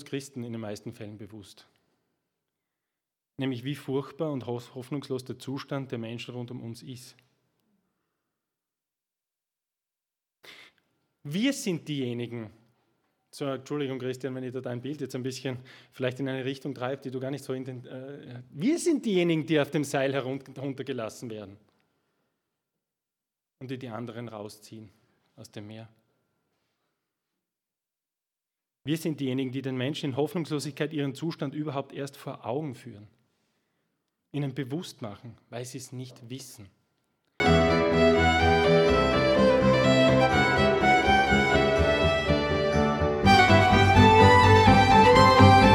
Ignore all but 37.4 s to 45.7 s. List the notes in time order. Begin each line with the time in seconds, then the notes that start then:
37.42 E2 B3 E4 G4 E5
37.47 E2 G4
37.69 E2 E4 B4 D5
37.93 E2 B3 G4 E5
38.16 E2 E4 B4 F#5
38.39 E2 B3 G4 G5
38.64 E2 E4 B4 D5
38.84 A3 C4 E4 A4
38.89 C2 A4 E5
39.12 C2 E4 C5 D5
39.36 C2 C4 A4 C5
39.50 B4
39.59 C2 E4 C5
39.73 D5
39.83 C2 C4 A4 E5
40.07 C2 E4 C5
40.20 G5
40.30 C#2 E4 G4 A#4 F#5
40.55 C#2 G4 C#5 E5
40.80 C#2 E4 A#4 F#5
41.04 C#2 G4 C#5 G5
41.28 C#2 E4 A#4 F#5
41.53 C#2 G4 C#5 E5
41.76 D2 D4 G4 B4 E5
42.02 D2 G4 D5
42.27 D2 D4 B4 D5
42.50 D2 G4 D5
42.71 A3 D4 F#4 A4
42.76 D2
43.00 D2 F#4 D5
43.24 G1 G2 B3 G4 G5
43.36 F#4 G4 F#5
43.48 G1 G2 B3 E4 B4 E5
43.60 F#4 G4 F#5
43.72 G1 G2 B3 D4 G4 G5
43.84 G4
43.95 G1 G2 B3 A4 B4 A5
44.08 G4
44.19 G1 G2 B3 D4 B4 B5
44.32 G4
44.43 G1 G2 B3 A4 B4 A5
44.56 G4
44.66 G1 G2 C4 G4 G5
44.79 G4
44.90 G1 G2 C4 A4 C5 A5
45.03 G4 B4 B5
45.14 G1 G2 C4 E4 C5 C6
45.28 G4
45.38 G1 G2 C4 G4 C5 G5
45.52 G4
45.62 G1 G2 C4 E4 A4 A5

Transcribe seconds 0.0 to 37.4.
Christen in den meisten Fällen bewusst. Nämlich wie furchtbar und hoffnungslos der Zustand der Menschen rund um uns ist. Wir sind diejenigen, so, Entschuldigung, Christian, wenn ich da dein Bild jetzt ein bisschen vielleicht in eine Richtung treibt, die du gar nicht so in. Äh, wir sind diejenigen, die auf dem Seil heruntergelassen werden und die die anderen rausziehen aus dem Meer. Wir sind diejenigen, die den Menschen in Hoffnungslosigkeit ihren Zustand überhaupt erst vor Augen führen, ihnen bewusst machen, weil sie es nicht wissen.